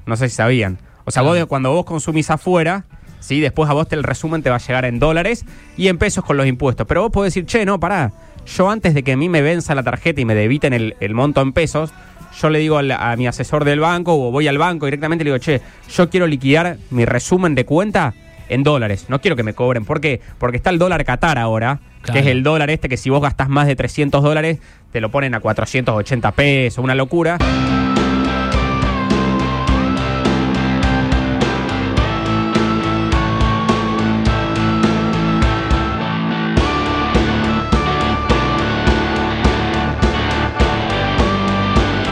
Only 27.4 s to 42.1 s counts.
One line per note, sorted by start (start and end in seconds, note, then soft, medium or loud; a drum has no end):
27.40 27.83 C2 medium
27.40 27.68 C3 loud
27.40 27.70 G3 medium
27.40 27.69 C4 medium
27.40 27.58 G4 medium
27.40 27.58 C5 medium
27.40 27.58 E5 loud
27.40 28.56 E5 loud
27.40 kick loud
27.67 27.96 C3 medium
27.67 27.97 G3 medium
27.67 27.98 C4 loud
27.67 27.87 C5 medium
27.67 27.87 G5 medium
27.67 ride medium
27.71 27.88 G4 medium
27.95 28.19 C2 medium
27.95 28.26 C3 medium
27.95 28.27 G3 medium
27.95 28.28 C4 medium
27.95 28.14 G4 medium
27.95 28.14 C5 medium
27.95 28.15 D5 medium
27.95 snare loud
27.95 ride loud
28.24 28.47 C2 medium
28.24 28.54 C3 medium
28.24 28.55 G3 medium
28.24 28.44 G4 medium
28.24 28.45 C5 medium
28.24 28.44 E5 loud
28.24 ride medium
28.29 28.55 C4 medium
28.52 28.96 C2 medium
28.52 28.83 C3 medium
28.52 28.72 G4 medium
28.52 kick loud
28.52 ride loud
28.56 28.83 G3 medium
28.56 28.84 C4 loud
28.56 28.73 C5 medium
28.56 28.73 D5 loud
28.56 28.85 D5 loud
28.82 29.10 C3 medium
28.82 29.11 G3 medium
28.82 29.12 C4 medium
28.82 29.00 G4 medium
28.82 29.01 C5 medium
28.82 29.72 C5 medium
28.82 29.01 E5 medium
28.82 kick medium
28.82 ride medium
29.10 29.33 C2 loud
29.10 29.40 C3 medium
29.10 29.40 G3 medium
29.10 29.41 C4 medium
29.10 29.30 G4 medium
29.10 29.30 C5 medium
29.10 snare loud
29.10 ride medium
29.14 29.31 E5 medium
29.39 29.61 C2 medium
29.39 29.66 C3 medium
29.39 29.67 G3 medium
29.39 29.67 C4 medium
29.39 29.58 G4 medium
29.39 ride medium
29.43 29.59 C5 medium
29.43 29.60 E5 medium
29.67 29.90 C2 loud
29.67 29.95 C3 medium
29.67 29.96 G3 medium
29.67 29.97 C4 loud
29.67 30.23 E5 medium
29.67 kick loud
29.67 ride medium
29.72 29.88 G4 loud
29.72 29.88 C5 medium
29.72 29.89 E5 loud
29.96 30.19 C2 medium
29.96 30.23 C3 medium
29.96 30.24 G3 medium
29.96 30.25 C4 medium
29.96 ride medium
30.02 30.17 G4 medium
30.02 30.18 C5 medium
30.02 30.17 E5 medium
30.25 30.48 C2 loud
30.25 30.54 C3 loud
30.25 30.54 G3 medium
30.25 30.55 C4 loud
30.25 30.44 G4 medium
30.25 30.43 C5 medium
30.25 30.44 D5 medium
30.25 snare loud
30.25 ride medium
30.54 30.76 C2 medium
30.54 30.79 C3 medium
30.54 30.81 G3 medium
30.54 30.81 C4 medium
30.54 30.73 G4 medium
30.54 30.73 C5 medium
30.54 ride medium
30.59 30.74 E5 loud
30.59 30.84 B5 medium
30.80 31.05 C2 medium
30.80 31.09 C3 medium
30.80 31.11 G3 loud
30.80 31.11 C4 loud
30.80 31.01 G4 loud
30.80 31.01 C5 medium
30.80 kick loud
30.80 ride loud
30.85 31.02 G5 loud
30.85 31.11 A5 medium
31.10 31.33 C2 medium
31.10 31.38 C3 medium
31.10 31.39 G3 medium
31.10 31.40 C4 medium
31.10 31.29 G4 medium
31.10 31.29 C5 medium
31.10 31.29 E5 loud
31.10 31.26 G5 medium
31.10 kick medium
31.10 ride medium
31.23 31.38 F#5 medium
31.40 31.62 C2 loud
31.40 31.66 C3 medium
31.40 31.66 G3 medium
31.40 31.67 C4 medium
31.40 31.58 G4 loud
31.40 31.58 C5 medium
31.40 31.59 E5 loud
31.40 snare loud
31.40 ride medium
31.65 31.95 C3 medium
31.65 31.95 G3 medium
31.65 31.96 C4 loud
31.65 31.85 G4 loud
31.65 31.86 C5 medium
31.65 31.85 E5 loud
31.65 ride medium
31.70 31.91 G1 loud
31.96 32.40 A1 loud
31.96 32.24 A2 medium
31.96 32.25 E3 medium
31.96 32.26 A3 medium
31.96 33.13 E5 loud
31.96 kick loud
31.96 ride medium
32.01 32.17 A4 loud
32.01 32.18 C#5 medium
32.01 32.17 E5 loud
32.25 32.53 A2 medium
32.25 32.54 E3 medium
32.25 32.54 A3 medium
32.25 32.45 A4 medium
32.25 32.45 C#5 medium
32.25 ride medium
32.30 32.46 E5 loud
32.53 32.77 A1 medium
32.53 32.80 A2 loud
32.53 32.81 E3 loud
32.53 32.82 A3 loud
32.53 snare loud
32.53 ride loud
32.58 32.74 A4 medium
32.58 32.75 C#5 medium
32.58 32.74 E5 medium
32.80 33.10 A2 medium
32.80 33.11 E3 medium
32.80 33.13 A3 medium
32.80 33.00 A4 loud
32.80 33.01 C#5 medium
32.80 33.01 E5 loud
32.80 ride medium
32.84 33.05 A1 medium
33.11 33.55 A1 medium
33.11 33.39 A2 loud
33.11 33.40 E3 medium
33.11 33.41 A3 loud
33.11 33.30 A4 loud
33.11 33.29 C#5 medium
33.11 34.00 C#5 loud
33.11 33.30 F#5 loud
33.11 kick loud
33.11 ride medium
33.40 33.69 A2 medium
33.40 33.70 E3 medium
33.40 33.71 A3 loud
33.40 33.58 A4 medium
33.40 33.58 C#5 medium
33.40 33.58 G5 medium
33.40 kick medium
33.40 ride medium
33.66 33.97 A2 medium
33.66 33.86 A4 medium
33.66 33.87 C#5 medium
33.66 33.87 G5 medium
33.66 snare loud
33.66 ride loud
33.71 33.92 A1 loud
33.71 33.98 E3 medium
33.71 33.99 A3 medium
33.97 34.20 A1 medium
33.97 34.27 A2 medium
33.97 34.28 E3 loud
33.97 34.28 A3 medium
33.97 34.15 A4 medium
33.97 34.16 C#5 medium
33.97 34.15 E5 medium
33.97 34.08 F#5 loud
33.97 ride medium
34.25 34.48 A1 loud
34.25 34.54 A2 loud
34.25 34.55 E3 medium
34.25 34.44 A4 loud
34.25 34.45 C#5 loud
34.25 35.97 E5 loud
34.25 34.45 G5 loud
34.25 kick loud
34.25 ride medium
34.29 34.56 A3 loud
34.55 34.77 A1 loud
34.55 34.82 A2 medium
34.55 34.84 E3 medium
34.55 34.84 A3 medium
34.55 34.74 F#5 medium
34.55 ride medium
34.59 34.75 A4 medium
34.59 34.75 C#5 medium
34.83 35.06 A1 medium
34.83 35.12 A2 medium
34.83 35.12 E3 loud
34.83 35.14 A3 medium
34.83 35.02 A4 medium
34.83 35.02 C#5 medium
34.83 35.02 E5 medium
34.83 snare loud
34.83 ride medium
35.12 35.35 A1 loud
35.12 35.41 A2 medium
35.12 35.41 E3 medium
35.12 35.42 A3 medium
35.12 35.31 A4 medium
35.12 35.30 C#5 medium
35.12 35.31 E5 loud
35.12 ride medium
35.41 35.64 A1 medium
35.41 35.71 A2 loud
35.41 35.72 E3 medium
35.41 35.72 A3 loud
35.41 35.59 A4 loud
35.41 35.59 C#5 loud
35.41 35.59 G5 loud
35.41 kick loud
35.41 ride loud
35.69 35.92 C#2 medium
35.69 35.99 A2 medium
35.69 35.88 A4 medium
35.69 35.89 C#5 medium
35.69 35.89 G5 loud
35.69 kick medium
35.69 ride medium
35.73 36.00 E3 medium
35.73 36.00 A3 medium
35.97 36.29 A2 medium
35.97 36.30 E3 medium
35.97 36.16 A4 medium
35.97 36.17 C#5 medium
35.97 36.16 E5 loud
36.02 36.30 A3 medium
36.28 36.56 A2 medium
36.28 36.56 E3 medium
36.28 36.57 A3 medium
36.28 36.46 A4 medium
36.28 36.46 C#5 medium
36.28 36.47 F#5 loud
36.56 36.80 D1 medium
36.56 37.12 D2 medium
36.56 37.13 A2 loud
36.56 37.03 D3 loud
36.56 37.01 A3 loud
36.56 36.99 F#4 loud
36.56 36.76 F#4 medium
36.56 kick loud
36.56 snare loud
36.56 crash loud
36.60 36.76 A4 medium
36.60 36.77 D5 loud
36.60 37.19 D5 loud
36.84 37.09 D1 loud
36.84 37.03 F#4 loud
36.84 37.04 A4 loud
36.84 37.04 D5 loud
36.84 ride medium
37.00 37.14 A3 medium
37.00 37.16 F#4 medium
37.04 37.14 D3 medium
37.12 37.38 D1 loud
37.12 37.57 D2 loud
37.12 37.58 A2 loud
37.12 37.29 D3 loud
37.12 37.27 A3 loud
37.12 37.32 F#4 medium
37.12 37.27 F#4 loud
37.12 37.32 A4 medium
37.12 37.32 D5 medium
37.12 kick loud
37.12 snare loud
37.12 ride loud
37.18 37.46 F#5 loud
37.28 37.58 D3 medium
37.28 37.58 A3 medium
37.28 37.57 F#4 medium
37.40 37.60 F#4 medium
37.40 37.60 A4 medium
37.40 37.60 D5 medium
37.40 ride medium
37.44 37.67 D1 loud
37.44 37.73 E5 loud
37.59 muted overdriven electric guitar stroke medium
37.72 37.96 D2 medium
37.72 37.91 F#4 medium
37.72 37.90 A4 medium
37.72 37.91 D5 medium
37.72 kick loud
37.72 snare loud
37.72 ride loud
37.76 38.28 D5 loud
37.86 38.01 D3 medium
37.86 38.02 A3 medium
37.86 38.02 F#4 medium
37.96 38.16 F#4 medium
37.96 38.17 A4 medium
37.96 38.17 D5 medium
38.00 38.24 D1 medium
38.00 38.13 A2 medium
38.00 38.13 D3 medium
38.00 38.13 A3 medium
38.00 38.12 F#4 medium
38.00 ride medium
38.13 muted overdriven electric guitar stroke soft
38.24 38.45 F#4 loud
38.24 38.45 A4 loud
38.24 38.46 D5 loud
38.29 38.53 B1 loud
38.29 38.85 D2 medium
38.29 38.56 A2 loud
38.29 38.57 D3 loud
38.29 38.57 A3 medium
38.29 38.58 F#4 loud
38.29 kick loud
38.29 snare loud
38.29 ride loud
38.35 38.63 D5 loud
38.53 38.85 A2 medium
38.53 38.74 F#4 medium
38.53 38.74 A4 medium
38.53 38.75 D5 medium
38.58 38.82 D1 medium
38.58 38.71 D3 medium
38.58 38.71 A3 medium
38.58 38.69 F#4 medium
38.58 39.14 F#5 medium
38.58 ride medium
38.70 38.86 D3 medium
38.70 38.87 A3 medium
38.70 38.88 F#4 medium
38.84 39.10 D1 loud
38.84 39.42 D2 loud
38.84 39.43 A2 medium
38.84 39.30 D3 medium
38.84 39.04 F#4 loud
38.84 39.04 A4 medium
38.84 39.04 D5 loud
38.84 kick loud
38.84 snare loud
38.84 ride loud
38.88 39.29 A3 loud
38.88 39.28 F#4 loud
39.11 39.32 F#4 loud
39.11 39.32 A4 loud
39.11 39.33 D5 loud
39.16 39.39 D1 medium
39.16 ride medium
39.29 39.44 D3 medium
39.29 39.45 A3 medium
39.29 39.45 F#4 medium
39.42 39.68 D1 loud
39.42 39.88 D2 loud
39.42 39.86 A2 loud
39.42 39.59 D3 loud
39.42 39.61 F#4 medium
39.42 39.62 A4 medium
39.42 39.62 D5 loud
39.42 kick loud
39.42 snare loud
39.42 ride loud
39.46 39.58 A3 loud
39.46 39.56 F#4 loud
39.58 39.85 D3 medium
39.58 39.85 A3 medium
39.58 39.84 F#4 medium
39.71 39.97 D1 medium
39.71 39.90 F#4 loud
39.71 39.91 A4 medium
39.71 39.91 D5 loud
39.71 ride medium
39.85 muted overdriven electric guitar stroke medium
39.98 40.18 F#4 loud
39.98 40.19 A4 medium
39.98 40.19 D5 loud
40.02 40.49 D1 medium
40.02 kick loud
40.02 snare loud
40.02 ride loud
40.15 40.29 D3 medium
40.15 40.31 A3 medium
40.15 40.31 F#4 medium
40.26 40.45 A2 medium
40.26 40.47 F#4 loud
40.26 40.47 A4 medium
40.26 40.48 D5 loud
40.30 40.44 D3 medium
40.30 40.44 A3 medium
40.30 40.43 F#4 medium
40.30 ride medium
40.44 muted overdriven electric guitar stroke medium
40.54 40.76 F#4 loud
40.54 40.75 A4 loud
40.54 40.76 D5 loud
40.59 40.83 D1 loud
40.59 40.87 D2 medium
40.59 40.88 A2 medium
40.59 40.88 D3 loud
40.59 40.88 A3 loud
40.59 40.89 F#4 loud
40.59 kick loud
40.59 snare loud
40.59 ride loud
40.88 41.12 G1 medium
40.88 41.17 G2 loud
40.88 41.17 D3 medium
40.88 41.07 G3 loud
40.88 41.06 B3 loud
40.88 41.05 D4 loud
40.88 41.35 G4 loud
40.88 41.04 G4 loud
40.88 41.35 B4 medium
40.88 41.35 D5 loud
40.88 ride medium
41.04 41.19 G3 medium
41.04 41.19 B3 medium
41.04 41.20 D4 medium
41.04 41.20 G4 medium
41.17 41.41 G1 loud
41.17 41.77 G2 medium
41.17 41.77 D3 medium
41.17 41.65 G3 medium
41.17 41.65 B3 loud
41.17 41.63 D4 loud
41.17 41.62 G4 loud
41.17 41.79 D5 loud
41.17 kick loud
41.17 snare loud
41.17 ride loud
41.48 41.71 G1 loud
41.48 41.66 G4 loud
41.48 41.66 B4 loud
41.48 41.66 D5 loud
41.48 ride medium
41.62 41.78 G3 medium
41.62 41.79 B3 medium
41.62 41.79 D4 medium
41.62 41.80 G4 medium
41.76 41.99 G1 loud
41.76 42.12 G2 medium
41.76 42.12 D3 loud
41.76 41.93 G3 loud
41.76 41.92 B3 loud
41.76 41.92 D4 loud
41.76 41.95 B4 medium
41.76 42.05 F#5 loud
41.76 kick loud
41.76 snare loud
41.76 ride loud
41.80 41.96 G4 medium
41.80 41.90 G4 loud
41.80 41.96 D5 medium
41.91 42.12 G3 medium
41.91 42.12 B3 medium
41.91 42.12 D4 medium
41.91 42.12 G4 medium
42.05 42.12 G1 medium
42.05 42.12 G4 medium
42.05 42.12 B4 medium
42.05 42.12 D5 loud
42.05 42.12 E5 loud
42.05 ride medium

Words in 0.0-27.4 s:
No sé si sabían. O sea, vos cuando vos consumís afuera, ¿sí? después a vos te, el resumen te va a llegar en dólares y en pesos con los impuestos. Pero vos podés decir, che, no, pará. Yo antes de que a mí me venza la tarjeta y me debiten el, el monto en pesos, yo le digo al- a mi asesor del banco o voy al banco directamente y le digo, che, yo quiero liquidar mi resumen de cuenta en dólares. No quiero que me cobren. ¿Por qué? Porque está el dólar Qatar ahora, Claro. que es el dólar este que si vos gastás más de 300 dólares, te lo ponen a 480 pesos, una locura.